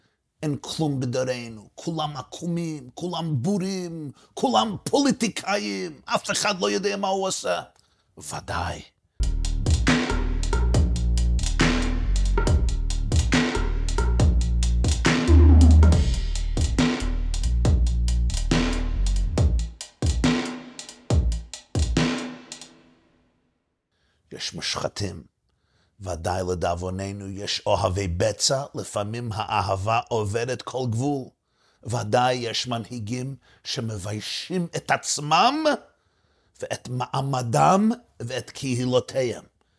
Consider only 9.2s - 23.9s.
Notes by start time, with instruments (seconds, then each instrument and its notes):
Already playing: sub bass D#1
9.23 closed hi-hat
9.45 closed hi-hat
9.66 kick, closed hi-hat
9.70 closed hi-hat
9.74 closed hi-hat
9.88 snare, clap, closed hi-hat
10.09 sub bass D#1, cross-stick, closed hi-hat
10.43 closed hi-hat
10.53 sub bass A#1, cross-stick, closed hi-hat
10.74 kick, closed hi-hat
10.96 closed hi-hat
11.18 closed hi-hat
11.39 sub bass D#1, closed hi-hat
11.43 closed hi-hat
11.46 closed hi-hat
11.61 snare, clap, closed hi-hat
11.82 closed hi-hat
12.04 sub bass F#1
12.16 closed hi-hat
12.25 closed hi-hat
12.38 cross-stick
12.47 sub bass D#1, kick, closed hi-hat
12.69 closed hi-hat
12.90 closed hi-hat
13.12 kick, closed hi-hat
13.16 closed hi-hat
13.19 closed hi-hat
13.33 snare, clap, closed hi-hat
13.55 sub bass D#1, cross-stick, closed hi-hat
13.89 closed hi-hat
13.98 sub bass A#1, cross-stick, closed hi-hat
14.20 kick, closed hi-hat
14.41 closed hi-hat
14.63 closed hi-hat
14.84 kick, closed hi-hat
14.88 closed hi-hat
14.92 closed hi-hat
15.06 cross-stick, snare, clap, closed hi-hat
15.18 snare
15.27 sub bass D#2, closed hi-hat, high tom
15.40 high tom
15.49 mid tom
15.61 closed hi-hat, mid tom
15.71 closed hi-hat
15.83 cross-stick, closed hi-hat, mid tom
15.92 sub bass D#1, kick, closed hi-hat, crash
16.14 closed hi-hat
16.35 closed hi-hat
16.52 sub bass D1
16.57 kick, closed hi-hat
16.61 closed hi-hat
16.64 closed hi-hat
16.79 snare, closed hi-hat
17.00 sub bass D#1, closed hi-hat
17.34 closed hi-hat
17.43 sub bass A#1, closed hi-hat
17.65 kick, closed hi-hat
17.87 closed hi-hat
18.08 closed hi-hat
18.30 sub bass D#1, closed hi-hat
18.34 closed hi-hat
18.37 closed hi-hat
18.51 snare, closed hi-hat
18.73 closed hi-hat
18.94 sub bass F#1
19.06 closed hi-hat
19.16 closed hi-hat
19.38 kick, closed hi-hat
19.59 closed hi-hat
19.81 closed hi-hat
20.02 kick, closed hi-hat
20.06 closed hi-hat
20.10 closed hi-hat
20.24 snare, closed hi-hat
20.46 closed hi-hat
20.79 closed hi-hat
20.89 closed hi-hat
21.10 kick, closed hi-hat
21.32 closed hi-hat
21.53 closed hi-hat
21.75 kick, closed hi-hat
21.79 closed hi-hat
21.82 closed hi-hat
21.97 snare, closed hi-hat
22.18 closed hi-hat
22.52 closed hi-hat
22.61 closed hi-hat